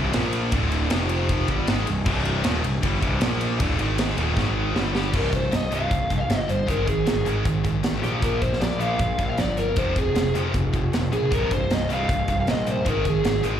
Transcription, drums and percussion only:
0.13 snare loud
0.13 ride loud
0.33 ride medium
0.52 kick loud
0.52 ride loud
0.72 ride medium
0.90 snare loud
0.90 ride loud
1.09 ride medium
1.29 kick medium
1.29 ride medium
1.48 kick medium
1.48 ride medium
1.67 snare loud
1.67 ride medium
1.87 ride medium
2.06 kick loud
2.06 crash loud
2.25 ride medium
2.44 snare loud
2.44 ride loud
2.64 ride medium
2.83 kick medium
2.83 ride medium
3.02 kick medium
3.02 ride medium
3.21 snare loud
3.21 ride medium
3.41 ride medium
3.60 kick loud
3.60 ride loud
3.79 ride medium
3.98 snare loud
3.98 ride loud
4.18 ride medium
4.37 kick medium
4.37 snare medium
4.76 snare medium
4.95 snare medium
5.14 kick loud
5.14 crash loud
5.33 kick medium
5.33 closed hi-hat medium
5.52 snare loud
5.52 closed hi-hat medium
5.72 closed hi-hat medium
5.91 kick loud
5.91 closed hi-hat medium
6.10 kick medium
6.10 closed hi-hat medium
6.30 snare loud
6.30 closed hi-hat medium
6.49 closed hi-hat medium
6.68 kick loud
6.68 closed hi-hat medium
6.88 kick medium
6.88 closed hi-hat medium
7.07 snare loud
7.07 closed hi-hat medium
7.26 closed hi-hat medium
7.45 kick loud
7.45 closed hi-hat medium
7.65 kick medium
7.65 closed hi-hat medium
7.84 snare loud
7.84 closed hi-hat medium
8.03 closed hi-hat soft
8.22 kick loud
8.22 closed hi-hat medium
8.42 kick medium
8.42 closed hi-hat medium
8.53 snare soft
8.61 snare loud
8.61 closed hi-hat medium
8.80 closed hi-hat medium
8.99 kick loud
8.99 closed hi-hat medium
9.19 kick medium
9.19 closed hi-hat medium
9.38 snare medium
9.38 closed hi-hat medium
9.57 closed hi-hat medium
9.76 kick loud
9.76 closed hi-hat medium
9.96 kick medium
9.96 closed hi-hat medium
10.16 snare loud
10.16 closed hi-hat medium
10.35 closed hi-hat medium
10.54 kick loud
10.54 closed hi-hat medium
10.74 kick medium
10.74 closed hi-hat medium
10.93 snare loud
10.93 closed hi-hat medium
11.13 closed hi-hat medium
11.32 kick loud
11.32 closed hi-hat medium
11.51 kick medium
11.51 closed hi-hat medium
11.70 snare loud
11.70 closed hi-hat medium
11.90 closed hi-hat medium
12.09 kick loud
12.09 closed hi-hat medium
12.28 kick medium
12.28 closed hi-hat medium
12.47 snare loud
12.47 closed hi-hat medium
12.67 closed hi-hat medium
12.86 kick loud
12.86 closed hi-hat medium
13.05 kick medium
13.05 closed hi-hat medium
13.25 snare loud
13.25 closed hi-hat medium
13.44 closed hi-hat medium

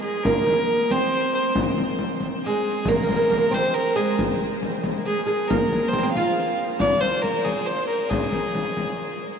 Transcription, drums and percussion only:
0.25 frame drum medium
0.47 frame drum medium
0.90 frame drum medium
1.55 frame drum medium
1.78 frame drum medium
1.99 frame drum medium
2.20 frame drum medium
2.85 frame drum medium
3.09 frame drum medium
3.32 frame drum medium
3.53 frame drum medium
4.19 frame drum medium
4.62 frame drum medium
4.83 frame drum medium
5.50 frame drum medium
5.72 frame drum medium
5.93 frame drum medium
6.15 frame drum medium
6.80 frame drum medium
7.03 frame drum medium
7.24 frame drum medium
7.46 frame drum medium
8.11 frame drum medium
8.32 frame drum medium
8.55 frame drum medium
8.77 frame drum medium

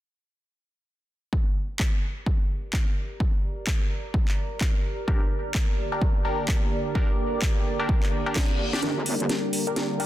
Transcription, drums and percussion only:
1.33 kick loud
1.80 kick medium
1.80 clap loud
2.26 kick loud
2.73 kick medium
2.73 clap loud
3.20 kick loud
3.67 kick loud
3.67 clap loud
4.14 kick loud
4.28 clap soft
4.61 kick loud
4.61 clap loud
5.08 kick loud
5.55 kick loud
5.55 clap loud
6.02 kick loud
6.48 kick loud
6.48 clap loud
6.95 kick loud
7.42 kick loud
7.42 clap loud
7.89 kick loud
8.03 clap soft
8.36 kick loud
8.36 snare loud
8.36 clap loud
8.73 snare medium
8.83 snare soft
8.83 closed hi-hat medium
9.06 open hi-hat loud
9.20 closed hi-hat soft
9.29 snare soft
9.29 closed hi-hat medium
9.53 open hi-hat medium
9.67 closed hi-hat medium
9.76 snare soft
9.76 closed hi-hat medium
10.00 open hi-hat loud

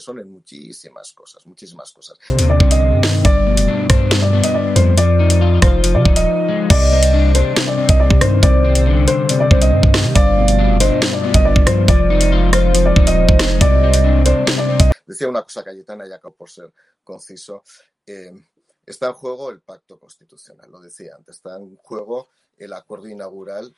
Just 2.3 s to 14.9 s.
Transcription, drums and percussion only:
2.39 closed hi-hat medium
2.60 kick medium
2.71 closed hi-hat medium
3.03 snare loud
3.03 open hi-hat medium
3.25 kick loud
3.25 closed hi-hat medium
3.57 closed hi-hat medium
3.90 kick loud
3.90 cross-stick medium
3.90 closed hi-hat medium
4.11 snare loud
4.11 closed hi-hat medium
4.44 closed hi-hat medium
4.76 closed hi-hat medium
4.98 closed hi-hat medium
5.30 closed hi-hat medium
5.62 kick loud
5.62 cross-stick medium
5.62 closed hi-hat medium
5.84 closed hi-hat medium
6.05 kick medium
6.16 closed hi-hat medium
6.70 kick loud
6.70 closed hi-hat medium
6.70 crash loud
7.03 closed hi-hat medium
7.35 closed hi-hat medium
7.56 snare loud
7.56 closed hi-hat medium
7.89 kick loud
7.89 closed hi-hat medium
8.10 kick loud
8.21 cross-stick loud
8.21 closed hi-hat medium
8.43 kick loud
8.43 closed hi-hat medium
8.75 closed hi-hat medium
9.08 closed hi-hat medium
9.29 closed hi-hat medium
9.51 kick medium
9.62 closed hi-hat medium
9.83 kick loud
9.94 cross-stick medium
9.94 snare loud
9.94 open hi-hat medium
10.15 kick loud
10.15 closed hi-hat medium
10.48 closed hi-hat medium
10.80 closed hi-hat medium
11.02 snare loud
11.02 closed hi-hat medium
11.34 kick loud
11.34 closed hi-hat medium
11.56 kick loud
11.67 cross-stick loud
11.67 closed hi-hat medium
11.88 kick loud
11.88 closed hi-hat medium
12.21 closed hi-hat medium
12.53 cross-stick loud
12.53 closed hi-hat medium
12.75 closed hi-hat medium
12.96 kick medium
13.07 closed hi-hat medium
13.29 kick loud
13.39 cross-stick loud
13.39 snare loud
13.39 closed hi-hat medium
13.61 kick loud
13.61 closed hi-hat medium
13.93 closed hi-hat medium
14.26 closed hi-hat medium
14.47 snare loud
14.47 closed hi-hat medium
14.80 kick loud
14.80 closed hi-hat medium

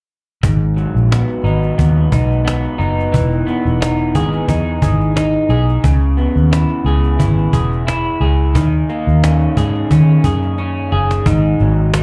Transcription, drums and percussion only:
0.43 cajon bass medium
0.61 cajon slap soft
0.78 cajon slap soft
0.97 cajon slap soft
1.12 cajon slap medium
1.30 cajon slap soft
1.46 cajon slap soft
1.63 cajon slap soft
1.79 cajon bass medium
1.98 cajon slap soft
2.12 cajon bass medium
2.32 cajon slap soft
2.48 cajon slap medium
2.65 cajon slap soft
2.81 cajon slap soft
3.00 cajon slap soft
3.14 cajon bass medium
3.33 cajon slap soft
3.48 cajon slap soft
3.67 cajon slap soft
3.82 cajon slap loud
4.00 cajon slap soft
4.15 cajon bass medium
4.33 cajon slap soft
4.48 cajon bass medium
4.82 cajon bass medium
5.01 cajon slap soft
5.17 cajon slap loud
5.35 cajon slap soft
5.49 cajon slap soft
5.69 cajon slap soft
5.84 cajon bass medium
6.03 cajon slap soft
6.18 cajon slap soft
6.37 cajon slap soft
6.53 cajon slap medium
6.70 cajon slap soft
6.87 cajon slap soft
7.04 cajon slap soft
7.20 cajon bass medium
7.38 cajon slap soft
7.53 cajon bass medium
7.72 cajon slap soft
7.88 cajon slap medium
8.06 cajon slap soft
8.22 cajon slap soft
8.41 cajon slap soft
8.55 cajon bass loud
8.89 cajon slap soft
9.08 cajon slap soft
9.24 cajon slap medium
9.42 cajon slap soft
9.57 cajon bass medium
9.76 cajon slap soft
9.91 cajon bass medium
10.09 cajon slap soft
10.24 cajon bass medium
10.43 cajon slap soft
10.58 cajon slap soft
10.77 cajon slap soft
10.92 cajon slap soft
11.11 cajon slap medium
11.26 cajon bass loud
11.59 cajon slap soft
11.94 cajon slap medium

